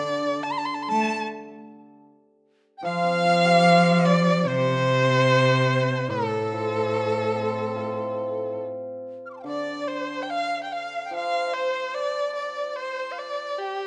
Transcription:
Already playing: D3 D5
0.43 A5
0.52 C6
0.58 A5
0.65 C6
0.74 A5
0.83 C6
0.88 A3 A5
2.78 G5
2.83 F3 F5
3.03 C4
3.24 F4
3.44 G4
3.64 C5
4.05 D5
4.46 C3 C5
5.70 C5
5.92 A5 C6
5.99 F5 G5
6.05 A2 D5
6.09 A4 C5
6.52 F3
6.92 A3
7.34 C4
7.76 F4
9.26 F6
9.30 C6 D6
9.37 G5 A5
9.43 D3 D5 F5
9.47 D5
9.88 C5
10.23 G5
10.29 F5
10.63 G5
10.72 F5
11.05 G5
11.11 F3 F5
11.15 F5
11.54 C5
11.94 D5
12.35 D5
12.76 C5
13.12 F5
13.19 D5
13.59 G4 G5

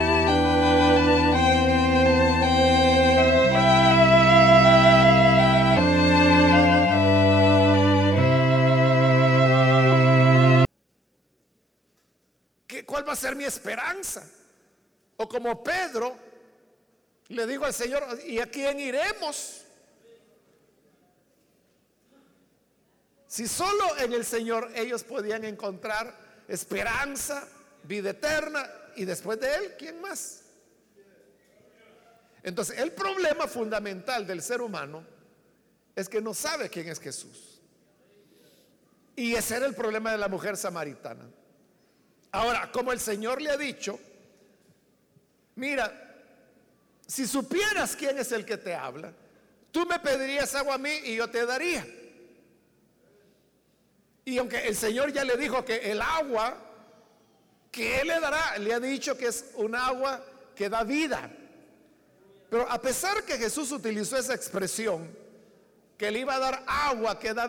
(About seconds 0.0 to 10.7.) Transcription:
Already playing: E2 E4 G4 A5
0.27 D4 B4 G5
0.97 A5
1.32 C4 C5 G5
1.69 G5
2.06 A5
2.43 C4 C5 G5
3.18 E5
3.54 C2 E4 E5 G5
3.91 E5
4.28 F5
4.64 E4 G5
5.02 F5
5.39 G5
5.76 F2 D4 C5 A5
6.52 F5
6.92 G2 D4 B4 E5
7.74 D5
8.16 C3 E4 C5 E5
9.47 G4
9.91 E4
10.34 F4

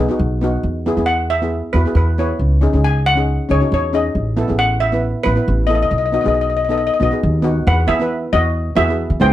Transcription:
0.09 B3 D#4 F#4
0.19 B1
0.41 B3 D#4 F#4
0.63 E2
0.86 B3 E4 G#4
0.97 E2 B3 E4 G#4
1.06 F#5
1.30 E5
1.42 B3 E4 G#4
1.73 E2 B3 E4 F#4 B4
1.86 B3 E4 G#4
1.95 E2 B4
2.18 B3 E4 B4 C#5
2.39 C#2
2.61 C#4 D#4 G#4
2.73 C#2 C#4 D#4 G#4
2.84 G#5
3.06 F#5
3.16 C#4 D#4 G#4
3.49 C#2 C#4 D#4 G#4 C#5
3.60 C#4 D#4 F#4
3.72 E2 C#5
3.93 C#4 D#4 G#4 D#5
4.15 A1
4.37 B3 E4 A4
4.48 A1 B3 E4 G#4
4.59 F#5
4.80 E5
4.92 B3 E4 B4
5.23 A1 B3 E4 B4
5.35 B3 E4 B4
5.48 A1
5.67 B3 E4 A4 D#5
5.75 D#5
5.83 D#5
5.91 B1 D#5
5.98 D#5
6.06 D#5
6.12 B3 D#4 F#4 D#5
6.21 B3 D#4 D#5
6.26 B1 G#4 D#5
6.34 D#5
6.41 D#5
6.50 D#5
6.57 D#5
6.65 D#5
6.69 B3 D#4 A4 D#5
6.78 D#5
6.87 D#5
6.94 D#5
7.00 B1 B3 D#4 F#4 D#5
7.11 B3 D#4 G#4
7.23 D#2
7.42 B3 D#4 F#4
7.67 E2 B4 F#5
7.87 B3 E4 G#4 E5
7.99 B3 E4 B4
8.33 E2 F#4 D#5
8.76 E2 B3 E4 F#4 G#4 E5
8.88 B3 E4 G#4
9.10 E3
9.20 C#2 B3 E4 G#4 C5 G5

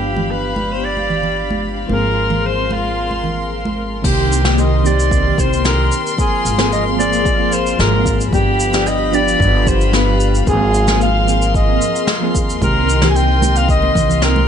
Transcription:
Already playing: G1 F3 B3 D4 G4 F5 B5
0.16 high conga, low conga
0.31 B4
0.56 high conga
0.72 C5
0.84 D5
0.97 high conga
1.10 low conga
1.23 low conga
1.50 high conga
1.86 G#1 F3 A#3 C6, high conga
1.90 C4 G#4 A#4
2.30 high conga, low conga
2.46 C5
2.71 F4, high conga
3.11 high conga
3.24 low conga
3.65 high conga
4.02 C2 D#3 A#3 C4 D#4 G4 A#4 C6, kick, crash, shaker
4.32 shaker
4.43 D#3 A#3 C4 G4, snare, shaker
4.58 D#5, shaker
4.83 D#3 A#3 C4 G4 D5, shaker
5.00 shaker
5.11 kick, shaker
5.23 D#3 A#3 C4 G4
5.38 C2 C5, kick, shaker
5.53 shaker
5.63 D#3 A#3 C4 G4 A#4, snare, shaker
5.92 shaker
6.07 shaker
6.17 F3 A#3 C4 G#4 F5, kick, shaker
6.45 G#1, shaker
6.57 F3 A#3 C4 G#4, snare, shaker
6.72 D#5, shaker
6.97 F3 A#3 C4 G#4 D5, shaker
7.13 shaker
7.26 kick, shaker
7.38 F3 A#3 C4 G#4
7.52 C5, shaker
7.67 shaker
7.77 G#1 F3 A#3 C4 G#4 A#4, snare, shaker
8.06 kick, shaker
8.21 shaker
8.31 G1 F3 B3 D4 G4 F5 B5, kick, shaker
8.60 shaker
8.71 F3 B3 D4 G4, snare, shaker
8.86 D#5, shaker
9.11 F3 B3 D4 G4 D5, shaker
9.28 shaker
9.40 G1, kick, shaker
9.52 F3 B3 D4 G4
9.67 C5, kick, shaker
9.81 shaker
9.91 F3 B3 D4 G4 B4, snare, shaker
10.20 shaker
10.35 shaker
10.45 G#1 F3 A#3 C4 G#4 A#4 C6, kick, shaker
10.74 shaker
10.86 F3 A#3 C4 G#4, snare, shaker
11.01 F5, shaker
11.26 F3 A#3 C4 G#4, shaker
11.42 shaker
11.54 D#5, kick, shaker
11.66 F3 A#3 C4 G#4
11.82 shaker
11.96 shaker
12.07 snare, shaker
12.20 F3 A#3 C4 G#4
12.35 D#2, kick, shaker
12.50 shaker
12.60 C2 D#3 A#3 C4 G4 A#4 D#5, kick, high conga, shaker
12.89 shaker
13.00 D#3 A#3 C4 G4, snare, high conga, low conga, shaker
13.10 G#5
13.16 G5, shaker
13.40 D#3 A#3 C4 G4, high conga, shaker
13.56 F5, shaker
13.69 D#5, kick, shaker
13.81 D#3 A#3 C4 G4, high conga
13.95 C2, kick, low conga, shaker
14.09 low conga, shaker
14.20 D#3 A#3 C4 G4 A#4, snare, shaker
14.36 high conga

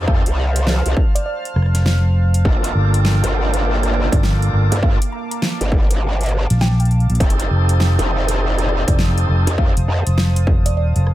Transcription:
Already playing: F2 C5 F5 A5
0.08 C4 D#4 G4 A4 F5 F6, kick
0.26 C2, closed hi-hat
0.56 closed hi-hat
0.67 snare
0.86 C2, closed hi-hat
0.97 kick
1.15 D5, closed hi-hat
1.26 D5
1.45 closed hi-hat
1.56 F1, cross-stick
1.62 cross-stick
1.66 cross-stick
1.75 cross-stick, snare, closed hi-hat
1.82 cross-stick, snare
2.34 closed hi-hat
2.45 G1 A#3 D4 F4 A4 G5 D6, kick
2.64 closed hi-hat
2.75 G1
2.94 closed hi-hat
3.05 snare
3.24 G1, closed hi-hat
3.54 closed hi-hat
3.83 cross-stick, closed hi-hat
3.94 D5, cross-stick
4.12 G1 D5, kick, closed hi-hat
4.23 snare
4.42 closed hi-hat
4.53 G1
4.72 G2, cross-stick, closed hi-hat
4.82 A#3 D4 F4 A4 F5 A5, kick
5.02 closed hi-hat
5.12 A#5
5.31 A#5, closed hi-hat
5.42 snare
5.61 G1, closed hi-hat
5.72 kick
5.91 closed hi-hat
6.21 closed hi-hat
6.23 closed hi-hat
6.26 closed hi-hat
6.31 cross-stick
6.50 A#1, snare, closed hi-hat
6.58 G5, snare
6.61 snare
6.71 snare
6.80 G5, closed hi-hat
6.85 closed hi-hat
6.91 closed hi-hat
7.00 closed hi-hat
7.10 A#1, closed hi-hat
7.15 closed hi-hat
7.20 F1 C4 D#4 G4 A4 C5 F5 D#6, kick, closed hi-hat
7.30 closed hi-hat
7.40 closed hi-hat
7.51 F1
7.69 closed hi-hat
7.80 snare
7.99 F1, closed hi-hat
8.28 closed hi-hat
8.59 cross-stick, closed hi-hat
8.69 D5, cross-stick
8.88 F1 D5, kick, closed hi-hat
8.99 snare
9.18 closed hi-hat
9.29 F1
9.47 F2, cross-stick, closed hi-hat
9.58 C4 D#4 G4 A4 F5, kick
9.77 F1, closed hi-hat
9.88 F2
10.07 F1, closed hi-hat
10.18 snare
10.36 closed hi-hat
10.47 kick
10.66 E1 D5, closed hi-hat
10.77 D5
10.96 F1, closed hi-hat
11.07 cross-stick

